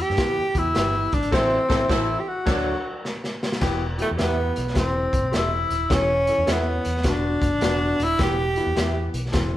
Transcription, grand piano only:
0.18 0.39 E3 medium
0.18 0.39 B3 medium
0.18 0.39 G4 medium
0.55 0.66 E3 medium
0.55 0.67 B3 medium
0.55 0.67 G4 medium
0.75 1.15 E3 medium
0.75 1.15 B3 medium
0.75 1.15 G4 medium
1.32 1.58 E3 medium
1.32 1.58 C4 loud
1.32 1.58 A4 medium
1.69 1.83 E3 medium
1.69 1.83 C4 loud
1.69 1.83 A4 loud
1.89 2.15 E3 medium
1.89 2.15 C4 medium
1.89 2.15 A4 medium
2.46 2.72 F#3 loud
2.46 2.72 D4 loud
2.46 2.72 A4 loud
3.61 3.82 E3 loud
3.61 3.82 B3 medium
3.61 3.82 G4 loud
3.98 4.09 E3 medium
3.98 4.09 B3 medium
3.98 4.10 G4 medium
4.18 4.58 E3 medium
4.18 4.58 B3 medium
4.18 4.58 G4 medium
4.74 5.14 E3 medium
4.74 5.14 C4 medium
4.74 5.15 A4 medium
5.32 5.72 E3 medium
5.32 5.72 C4 medium
5.32 5.72 A4 medium
5.90 6.11 E3 medium
5.90 6.11 C#4 medium
5.90 6.11 A4 loud
6.29 6.39 E3 medium
6.29 6.39 C#4 medium
6.29 6.39 A4 medium
6.47 6.87 E3 medium
6.47 6.87 C#4 medium
6.47 6.87 A4 medium
7.05 7.44 D3 medium
7.05 7.45 B3 medium
7.05 7.45 F#4 medium
7.61 8.01 D3 medium
7.61 8.01 B3 medium
7.61 8.01 F#4 medium
8.19 8.40 E3 loud
8.19 8.40 B3 medium
8.19 8.40 G4 loud
8.57 8.68 E3 medium
8.57 8.68 B3 medium
8.57 8.68 E4 medium
8.76 9.15 E3 medium
8.76 9.16 B3 medium
8.76 9.16 G4 medium
9.32 9.57 E3 medium
9.32 9.57 C4 medium
9.32 9.57 A4 medium

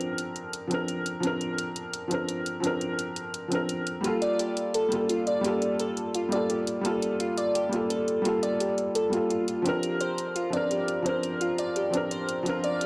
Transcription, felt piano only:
0.00 0.67 F3 medium
0.00 0.70 C4 medium
0.00 0.72 D4 medium
0.00 0.74 A#4 loud
0.67 1.19 F3 medium
0.67 1.21 C4 medium
0.72 1.22 D4 medium
0.72 1.23 A#4 medium
1.20 2.06 F3 medium
1.20 2.08 C4 medium
1.25 2.10 D4 medium
1.25 2.11 A#4 loud
2.08 2.59 F3 medium
2.08 2.61 C4 medium
2.12 2.62 D4 medium
2.12 2.63 A#4 medium
2.60 3.47 F3 medium
2.60 3.49 C4 medium
2.65 3.50 D4 medium
2.65 3.51 A#4 loud
3.48 4.00 F3 medium
3.48 4.01 C4 medium
3.52 4.03 D4 medium
3.52 4.04 A#4 medium
4.01 4.87 G3 medium
4.01 4.89 A#3 medium
4.05 4.90 F4 medium
4.05 4.91 A4 loud
4.88 5.40 G3 medium
4.88 5.42 A#3 medium
4.93 5.43 F4 medium
4.93 5.44 A4 medium
5.41 6.27 G3 medium
5.41 6.29 A#3 medium
5.45 6.31 F4 medium
5.45 6.32 A4 loud
6.29 6.80 G3 medium
6.29 6.82 A#3 medium
6.33 6.83 F4 medium
6.33 6.84 A4 medium
6.81 7.67 G3 medium
6.81 7.70 A#3 medium
6.86 7.71 F4 medium
6.86 7.72 A4 loud
7.69 8.20 G3 medium
7.69 8.22 A#3 medium
7.74 8.24 F4 medium
7.74 8.25 A4 medium
8.22 9.08 G3 medium
8.22 9.10 A#3 medium
8.26 9.11 F4 medium
8.26 9.12 A4 loud
9.10 9.62 G3 medium
9.10 9.63 A#3 medium
9.14 9.64 F4 medium
9.14 9.65 A4 medium
9.62 10.49 F3 medium
9.62 10.51 C4 medium
9.66 10.52 D4 medium
9.66 10.53 A#4 loud
10.50 11.01 F3 medium
10.50 11.03 C4 medium
10.54 11.04 D4 medium
10.54 11.05 A#4 medium
11.02 11.89 F3 medium
11.02 11.91 C4 medium
11.07 11.92 D4 medium
11.07 11.93 A#4 loud
11.90 12.41 F3 medium
11.90 12.44 C4 medium
11.95 12.45 D4 medium
11.95 12.46 A#4 medium
12.43 12.85 F3 medium
12.43 12.85 C4 medium
12.47 12.85 D4 medium
12.47 12.85 A#4 loud

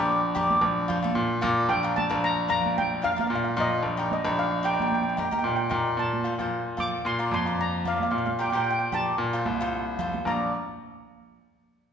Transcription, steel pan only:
1.69 1.97 G5 loud
1.96 2.08 A5 loud
2.24 2.49 A#5 loud
2.50 2.75 A#5 loud
2.78 3.02 G5 medium
3.04 3.11 F5 loud
3.12 3.20 F5 medium
3.21 3.26 F5 medium
3.27 3.34 F5 medium
3.35 3.43 F5 medium
3.44 3.50 F5 medium
3.60 4.12 D#5 loud
4.13 4.39 D#5 medium
4.39 4.65 F5 medium
4.65 4.72 G5 medium
4.74 4.80 G5 medium
4.82 4.87 G5 medium
4.88 4.93 G5 medium
4.94 5.02 G5 medium
5.03 5.08 G5 medium
5.09 5.16 G5 medium
5.17 5.24 G5 soft
5.25 5.32 G5 medium
5.34 5.38 G5 medium
5.39 5.46 G5 medium
5.47 5.54 G5 medium
5.56 5.62 G5 medium
5.99 6.81 A5 medium
6.80 7.06 D6 medium
7.06 7.18 C6 loud
7.34 7.58 C6 loud
7.61 7.87 A#5 medium
7.88 7.95 F5 medium
7.97 8.02 F5 medium
8.03 8.09 F5 medium
8.11 8.17 F5 medium
8.18 8.25 F5 medium
8.26 8.32 F5 medium
8.41 8.48 G5 medium
8.50 8.56 G5 medium
8.57 8.63 G5 medium
8.64 8.69 G5 medium
8.71 8.78 G5 medium
8.79 8.85 G5 medium
8.94 9.96 A5 medium
10.27 10.51 A#5 medium

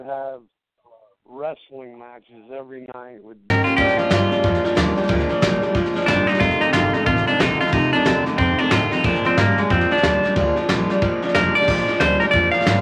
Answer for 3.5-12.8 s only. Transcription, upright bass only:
3.50 3.65 G#2 loud
3.78 3.98 A#2 medium
3.98 muted upright bass stroke medium
4.11 4.30 G2 medium
4.31 muted upright bass stroke medium
4.44 4.63 F2 medium
4.64 muted upright bass stroke medium
4.77 4.96 D#2 loud
5.09 5.29 D2 medium
5.30 muted upright bass stroke medium
5.42 5.61 A#1 loud
5.62 muted upright bass stroke medium
5.75 5.94 G#1 medium
6.08 6.27 F#1 loud
6.28 muted upright bass stroke medium
6.40 6.60 F1 medium
6.61 muted upright bass stroke medium
6.73 6.93 G1 medium
7.06 7.26 A1 medium
7.27 muted upright bass stroke medium
7.40 7.59 A#1 medium
7.60 muted upright bass stroke medium
7.73 7.92 C2 medium
7.93 muted upright bass stroke soft
8.06 8.25 D#2 medium
8.26 muted upright bass stroke soft
8.38 8.58 F2 medium
8.59 muted upright bass stroke medium
8.72 8.91 A2 loud
8.92 muted upright bass stroke medium
9.04 9.24 A#2 medium
9.25 muted upright bass stroke medium
9.37 9.57 G#2 medium
9.58 muted upright bass stroke medium
9.70 9.90 F2 medium
10.03 10.23 D#2 loud
10.24 muted upright bass stroke medium
10.36 10.56 D2 medium
10.57 muted upright bass stroke medium
10.69 10.89 A#1 medium
11.02 11.21 G#1 medium
11.34 11.54 F1 medium
11.68 11.87 A#1 medium
11.88 muted upright bass stroke medium
12.00 12.20 D2 medium
12.21 muted upright bass stroke medium
12.33 12.53 F2 medium
12.66 12.81 G#2 loud

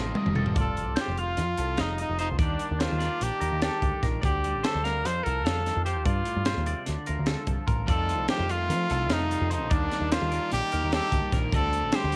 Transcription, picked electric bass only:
0.00 0.13 A1 medium
0.26 0.51 F1 loud
0.56 0.87 F1 loud
0.87 0.96 C2 medium
1.08 1.39 F1 medium
1.37 1.54 F2 medium
1.58 1.80 C2 loud
1.79 2.03 F1 medium
2.09 2.33 F1 medium
2.31 2.38 D2 medium
2.38 2.55 D#2 loud
2.71 2.87 D#2 medium
2.92 3.08 D#2 medium
3.21 3.30 A#1 medium
3.42 3.50 D#2 medium
3.52 3.68 D#2 medium
3.82 3.90 D2 loud
4.03 4.19 A#1 medium
4.23 4.54 D2 loud
4.54 4.62 A1 medium
4.75 5.05 D2 medium
5.05 5.21 F2 medium
5.26 5.46 C2 loud
5.46 5.70 F2 medium
5.76 5.98 F2 medium
5.98 6.05 D#2 medium
6.06 6.22 G2 loud
6.36 6.53 G2 medium
6.57 6.73 D#2 loud
6.88 6.96 D2 loud
7.09 7.16 D2 medium
7.19 7.35 D2 medium
7.47 7.56 C2 medium
7.68 7.84 A1 medium
7.88 8.19 F2 loud
8.19 8.27 C2 medium
8.39 8.71 F2 medium
8.70 8.86 F3 medium
8.91 9.11 C2 loud
9.11 9.35 F2 medium
9.41 9.62 F2 medium
9.62 9.70 A#1 medium
9.71 9.87 D#2 loud
10.01 10.17 D#2 medium
10.22 10.38 D#2 loud
10.53 10.60 A#1 loud
10.74 10.81 D#2 loud
10.84 10.99 D#2 medium
11.12 11.20 D2 medium
11.32 11.49 A#1 medium
11.53 11.83 D2 loud
11.83 11.91 A1 medium
12.04 12.16 D2 medium

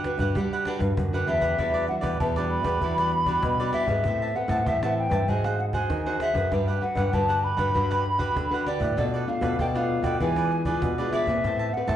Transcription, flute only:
1.27 1.85 E5 medium
1.89 1.96 F#5 medium
2.20 2.27 A5 medium
2.50 3.70 B5 loud
3.74 4.37 E5 medium
4.36 4.69 F#5 medium
4.68 4.83 E5 medium
4.84 4.97 F#5 medium
4.98 5.30 G5 medium
5.29 5.46 G#5 medium
5.45 5.59 F5 medium
5.60 5.66 F#5 medium
5.74 6.17 G#5 loud
6.21 6.53 E5 medium
6.82 7.15 F#5 medium
7.14 7.45 A5 loud
7.44 8.66 B5 loud
8.66 8.95 D5 medium
8.98 9.05 D5 medium
9.28 9.57 F5 medium
9.60 9.66 G5 medium
9.77 10.05 F5 medium
10.04 10.20 G5 medium
10.21 10.82 G#5 medium
11.12 11.75 E5 medium
11.73 11.96 F#5 loud

